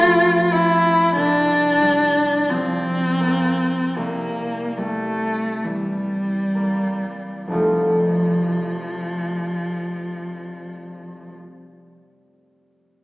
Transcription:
0, 0, Header, 1, 3, 480
1, 0, Start_track
1, 0, Key_signature, -1, "major"
1, 0, Tempo, 1260504
1, 442, Time_signature, 4, 2, 24, 8
1, 443, Tempo, 1333333
1, 923, Tempo, 1474201
1, 1403, Tempo, 1671309
1, 1883, Tempo, 1875000
1, 2363, Tempo, 1834862
1, 3807, End_track
2, 0, Start_track
2, 0, Title_t, "Cello"
2, 0, Program_c, 0, 42
2, 0, Note_on_c, 0, 65, 90
2, 198, Note_on_c, 0, 64, 77
2, 203, Note_off_c, 0, 65, 0
2, 437, Note_off_c, 0, 64, 0
2, 439, Note_on_c, 0, 62, 85
2, 921, Note_on_c, 0, 60, 73
2, 926, Note_off_c, 0, 62, 0
2, 1402, Note_on_c, 0, 58, 67
2, 1407, Note_off_c, 0, 60, 0
2, 1635, Note_on_c, 0, 57, 68
2, 1639, Note_off_c, 0, 58, 0
2, 1888, Note_on_c, 0, 55, 59
2, 1892, Note_off_c, 0, 57, 0
2, 2358, Note_off_c, 0, 55, 0
2, 2359, Note_on_c, 0, 53, 55
2, 3353, Note_off_c, 0, 53, 0
2, 3807, End_track
3, 0, Start_track
3, 0, Title_t, "Harp"
3, 0, Program_c, 1, 46
3, 0, Note_on_c, 1, 33, 66
3, 0, Note_on_c, 1, 53, 49
3, 0, Note_on_c, 1, 57, 52
3, 0, Note_on_c, 1, 60, 51
3, 190, Note_off_c, 1, 60, 0
3, 194, Note_on_c, 1, 60, 50
3, 442, Note_on_c, 1, 36, 56
3, 460, Note_off_c, 1, 33, 0
3, 461, Note_off_c, 1, 57, 0
3, 676, Note_on_c, 1, 55, 45
3, 920, Note_off_c, 1, 53, 0
3, 924, Note_on_c, 1, 53, 45
3, 1152, Note_on_c, 1, 58, 47
3, 1397, Note_off_c, 1, 36, 0
3, 1401, Note_on_c, 1, 36, 49
3, 1421, Note_off_c, 1, 53, 0
3, 1529, Note_off_c, 1, 60, 0
3, 1631, Note_off_c, 1, 55, 0
3, 1634, Note_on_c, 1, 55, 41
3, 1882, Note_on_c, 1, 52, 40
3, 2112, Note_off_c, 1, 58, 0
3, 2115, Note_on_c, 1, 58, 38
3, 2353, Note_on_c, 1, 29, 45
3, 2357, Note_off_c, 1, 36, 0
3, 2360, Note_on_c, 1, 36, 35
3, 2361, Note_on_c, 1, 60, 38
3, 2363, Note_on_c, 1, 57, 38
3, 2364, Note_on_c, 1, 65, 39
3, 2369, Note_on_c, 1, 53, 39
3, 2378, Note_off_c, 1, 58, 0
3, 2380, Note_off_c, 1, 52, 0
3, 2380, Note_off_c, 1, 55, 0
3, 3356, Note_off_c, 1, 60, 0
3, 3357, Note_off_c, 1, 57, 0
3, 3357, Note_off_c, 1, 65, 0
3, 3369, Note_off_c, 1, 53, 0
3, 3373, Note_off_c, 1, 29, 0
3, 3380, Note_off_c, 1, 36, 0
3, 3807, End_track
0, 0, End_of_file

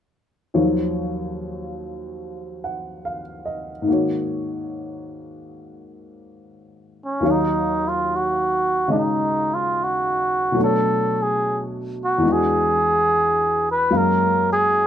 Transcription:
0, 0, Header, 1, 3, 480
1, 0, Start_track
1, 0, Key_signature, -6, "minor"
1, 0, Tempo, 835655
1, 309, Time_signature, 4, 2, 24, 8
1, 8539, End_track
2, 0, Start_track
2, 0, Title_t, "Muted trumpet"
2, 0, Program_c, 0, 59
2, 4050, Note_on_c, 0, 61, 57
2, 4199, Note_on_c, 0, 63, 68
2, 4207, Note_off_c, 0, 61, 0
2, 4530, Note_on_c, 0, 65, 65
2, 4539, Note_off_c, 0, 63, 0
2, 4687, Note_on_c, 0, 66, 73
2, 4695, Note_off_c, 0, 65, 0
2, 5110, Note_off_c, 0, 66, 0
2, 5122, Note_on_c, 0, 62, 45
2, 5162, Note_on_c, 0, 63, 73
2, 5171, Note_off_c, 0, 62, 0
2, 5483, Note_on_c, 0, 65, 69
2, 5492, Note_off_c, 0, 63, 0
2, 5650, Note_on_c, 0, 66, 69
2, 5659, Note_off_c, 0, 65, 0
2, 6097, Note_off_c, 0, 66, 0
2, 6113, Note_on_c, 0, 69, 76
2, 6447, Note_on_c, 0, 68, 71
2, 6456, Note_off_c, 0, 69, 0
2, 6686, Note_off_c, 0, 68, 0
2, 6919, Note_on_c, 0, 66, 70
2, 7079, Note_on_c, 0, 68, 82
2, 7088, Note_off_c, 0, 66, 0
2, 7857, Note_off_c, 0, 68, 0
2, 7877, Note_on_c, 0, 71, 76
2, 8025, Note_on_c, 0, 70, 81
2, 8033, Note_off_c, 0, 71, 0
2, 8330, Note_off_c, 0, 70, 0
2, 8343, Note_on_c, 0, 68, 81
2, 8539, Note_off_c, 0, 68, 0
2, 8539, End_track
3, 0, Start_track
3, 0, Title_t, "Grand piano"
3, 0, Program_c, 1, 0
3, 310, Note_on_c, 1, 39, 36
3, 310, Note_on_c, 1, 51, 34
3, 314, Note_on_c, 1, 54, 33
3, 315, Note_on_c, 1, 53, 33
3, 315, Note_on_c, 1, 73, 40
3, 429, Control_c, 1, 64, 127
3, 1517, Note_on_c, 1, 78, 33
3, 1753, Note_on_c, 1, 77, 34
3, 1848, Note_off_c, 1, 78, 0
3, 1985, Note_on_c, 1, 75, 36
3, 2129, Note_off_c, 1, 77, 0
3, 2194, Note_on_c, 1, 44, 33
3, 2199, Note_off_c, 1, 51, 0
3, 2207, Note_on_c, 1, 51, 30
3, 2225, Note_on_c, 1, 58, 29
3, 2227, Note_off_c, 1, 39, 0
3, 2229, Note_off_c, 1, 53, 0
3, 2229, Note_off_c, 1, 54, 0
3, 2229, Note_off_c, 1, 73, 0
3, 2233, Control_c, 1, 64, 0
3, 2240, Note_on_c, 1, 66, 29
3, 2256, Note_on_c, 1, 73, 38
3, 2322, Note_off_c, 1, 75, 0
3, 2335, Control_c, 1, 64, 127
3, 4129, Note_off_c, 1, 44, 0
3, 4136, Note_off_c, 1, 51, 0
3, 4138, Note_on_c, 1, 39, 42
3, 4145, Note_off_c, 1, 58, 0
3, 4150, Note_on_c, 1, 51, 37
3, 4152, Note_off_c, 1, 66, 0
3, 4152, Control_c, 1, 64, 0
3, 4152, Note_on_c, 1, 54, 39
3, 4160, Note_off_c, 1, 73, 0
3, 4163, Note_on_c, 1, 77, 39
3, 4170, Note_on_c, 1, 73, 46
3, 4264, Control_c, 1, 64, 127
3, 5100, Note_on_c, 1, 49, 34
3, 5110, Note_on_c, 1, 56, 31
3, 5111, Note_on_c, 1, 63, 29
3, 5121, Note_on_c, 1, 75, 39
3, 6043, Note_on_c, 1, 47, 36
3, 6049, Note_off_c, 1, 54, 0
3, 6058, Note_on_c, 1, 54, 35
3, 6060, Note_off_c, 1, 39, 0
3, 6062, Note_off_c, 1, 49, 0
3, 6066, Note_off_c, 1, 51, 0
3, 6067, Note_off_c, 1, 56, 0
3, 6067, Note_off_c, 1, 63, 0
3, 6072, Note_off_c, 1, 75, 0
3, 6073, Note_off_c, 1, 77, 0
3, 6073, Control_c, 1, 64, 0
3, 6073, Note_on_c, 1, 57, 35
3, 6076, Note_off_c, 1, 73, 0
3, 6092, Note_on_c, 1, 62, 33
3, 6108, Note_on_c, 1, 73, 43
3, 6163, Control_c, 1, 64, 127
3, 6996, Note_on_c, 1, 40, 41
3, 7010, Note_on_c, 1, 52, 37
3, 7011, Note_off_c, 1, 47, 0
3, 7019, Note_off_c, 1, 54, 0
3, 7027, Note_off_c, 1, 57, 0
3, 7027, Note_on_c, 1, 56, 38
3, 7030, Control_c, 1, 64, 0
3, 7035, Note_off_c, 1, 62, 0
3, 7044, Note_off_c, 1, 73, 0
3, 7044, Note_on_c, 1, 62, 39
3, 7057, Note_on_c, 1, 66, 48
3, 7126, Control_c, 1, 64, 127
3, 7969, Note_off_c, 1, 40, 0
3, 7976, Note_off_c, 1, 52, 0
3, 7984, Note_off_c, 1, 56, 0
3, 7988, Note_on_c, 1, 54, 35
3, 7989, Note_on_c, 1, 42, 38
3, 7990, Control_c, 1, 64, 0
3, 7992, Note_off_c, 1, 62, 0
3, 7994, Note_on_c, 1, 56, 34
3, 7994, Note_on_c, 1, 58, 34
3, 7996, Note_on_c, 1, 77, 42
3, 7999, Note_off_c, 1, 66, 0
3, 8090, Control_c, 1, 64, 127
3, 8539, Note_off_c, 1, 42, 0
3, 8539, Note_off_c, 1, 54, 0
3, 8539, Note_off_c, 1, 56, 0
3, 8539, Note_off_c, 1, 58, 0
3, 8539, Note_off_c, 1, 77, 0
3, 8539, End_track
0, 0, End_of_file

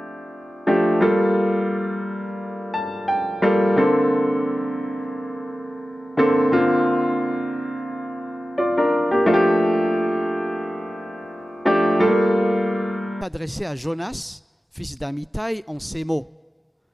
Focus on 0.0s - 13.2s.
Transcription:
0, 0, Header, 1, 2, 480
1, 0, Start_track
1, 0, Key_signature, -1, "major"
1, 0, Tempo, 685714
1, 719, Time_signature, 4, 2, 24, 8
1, 9248, End_track
2, 0, Start_track
2, 0, Title_t, "Grand piano"
2, 0, Program_c, 0, 0
2, 0, Control_c, 0, 64, 127
2, 0, Note_on_c, 0, 53, 66
2, 0, Note_on_c, 0, 57, 61
2, 0, Note_on_c, 0, 62, 65
2, 0, Note_on_c, 0, 67, 79
2, 467, Note_off_c, 0, 53, 0
2, 467, Note_on_c, 0, 53, 70
2, 469, Note_off_c, 0, 57, 0
2, 469, Note_on_c, 0, 57, 64
2, 473, Note_off_c, 0, 62, 0
2, 473, Note_on_c, 0, 62, 64
2, 479, Note_off_c, 0, 67, 0
2, 479, Note_on_c, 0, 67, 72
2, 685, Note_off_c, 0, 53, 0
2, 686, Note_off_c, 0, 57, 0
2, 688, Note_off_c, 0, 62, 0
2, 691, Note_off_c, 0, 67, 0
2, 705, Note_on_c, 0, 55, 69
2, 711, Note_on_c, 0, 58, 60
2, 713, Note_on_c, 0, 65, 69
2, 715, Note_on_c, 0, 69, 80
2, 728, Control_c, 0, 64, 0
2, 833, Control_c, 0, 64, 127
2, 1559, Note_off_c, 0, 55, 0
2, 1562, Note_off_c, 0, 58, 0
2, 1563, Note_off_c, 0, 65, 0
2, 1564, Note_off_c, 0, 69, 0
2, 1916, Note_on_c, 0, 81, 59
2, 2143, Note_off_c, 0, 81, 0
2, 2156, Note_on_c, 0, 79, 61
2, 2383, Note_off_c, 0, 79, 0
2, 2395, Note_on_c, 0, 55, 76
2, 2395, Note_on_c, 0, 58, 61
2, 2399, Note_on_c, 0, 77, 58
2, 2400, Note_on_c, 0, 65, 61
2, 2404, Note_on_c, 0, 69, 81
2, 2611, Note_off_c, 0, 55, 0
2, 2611, Note_off_c, 0, 58, 0
2, 2614, Note_off_c, 0, 65, 0
2, 2615, Note_off_c, 0, 69, 0
2, 2624, Note_off_c, 0, 77, 0
2, 2635, Note_on_c, 0, 50, 71
2, 2637, Note_on_c, 0, 58, 59
2, 2639, Note_on_c, 0, 60, 62
2, 2645, Note_on_c, 0, 69, 74
2, 2652, Control_c, 0, 64, 0
2, 2755, Control_c, 0, 64, 127
2, 3486, Note_off_c, 0, 50, 0
2, 3487, Note_off_c, 0, 58, 0
2, 3488, Note_off_c, 0, 60, 0
2, 3491, Note_off_c, 0, 69, 0
2, 4321, Note_on_c, 0, 50, 71
2, 4324, Note_on_c, 0, 58, 63
2, 4329, Note_on_c, 0, 60, 69
2, 4334, Note_on_c, 0, 69, 77
2, 4536, Note_off_c, 0, 50, 0
2, 4537, Note_off_c, 0, 58, 0
2, 4540, Note_off_c, 0, 60, 0
2, 4542, Note_off_c, 0, 69, 0
2, 4564, Note_on_c, 0, 50, 67
2, 4566, Note_on_c, 0, 58, 61
2, 4570, Note_on_c, 0, 60, 69
2, 4572, Note_on_c, 0, 65, 82
2, 4576, Control_c, 0, 64, 0
2, 4714, Control_c, 0, 64, 127
2, 5412, Note_off_c, 0, 50, 0
2, 5412, Note_off_c, 0, 58, 0
2, 5415, Note_off_c, 0, 60, 0
2, 5415, Note_off_c, 0, 65, 0
2, 6005, Note_on_c, 0, 74, 52
2, 6009, Note_on_c, 0, 65, 48
2, 6129, Note_off_c, 0, 74, 0
2, 6132, Note_off_c, 0, 65, 0
2, 6142, Note_on_c, 0, 70, 59
2, 6144, Note_on_c, 0, 62, 54
2, 6367, Note_off_c, 0, 70, 0
2, 6369, Note_off_c, 0, 62, 0
2, 6379, Note_on_c, 0, 67, 56
2, 6385, Note_on_c, 0, 58, 48
2, 6483, Note_on_c, 0, 53, 82
2, 6484, Note_on_c, 0, 57, 73
2, 6490, Note_on_c, 0, 62, 68
2, 6490, Note_on_c, 0, 65, 69
2, 6497, Control_c, 0, 64, 0
2, 6526, Note_off_c, 0, 67, 0
2, 6536, Note_on_c, 0, 67, 87
2, 6538, Note_off_c, 0, 65, 0
2, 6609, Note_off_c, 0, 58, 0
2, 6611, Control_c, 0, 64, 127
2, 7329, Note_off_c, 0, 53, 0
2, 7330, Note_off_c, 0, 57, 0
2, 7333, Note_off_c, 0, 62, 0
2, 7356, Note_off_c, 0, 67, 0
2, 8157, Note_on_c, 0, 53, 74
2, 8160, Note_on_c, 0, 57, 73
2, 8164, Note_on_c, 0, 62, 75
2, 8167, Note_on_c, 0, 67, 85
2, 8372, Note_off_c, 0, 53, 0
2, 8373, Note_off_c, 0, 57, 0
2, 8375, Note_off_c, 0, 62, 0
2, 8376, Note_off_c, 0, 67, 0
2, 8398, Note_on_c, 0, 55, 73
2, 8401, Note_on_c, 0, 57, 58
2, 8402, Note_on_c, 0, 65, 78
2, 8403, Note_on_c, 0, 69, 86
2, 8412, Control_c, 0, 64, 0
2, 8446, Note_on_c, 0, 58, 73
2, 8452, Note_off_c, 0, 57, 0
2, 8523, Control_c, 0, 64, 127
2, 9243, Note_off_c, 0, 55, 0
2, 9245, Note_off_c, 0, 65, 0
2, 9246, Note_off_c, 0, 69, 0
2, 9248, Note_off_c, 0, 58, 0
2, 9248, End_track
0, 0, End_of_file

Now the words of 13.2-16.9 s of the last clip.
adressée à Jonas, fils d'Amitai, en ces mots.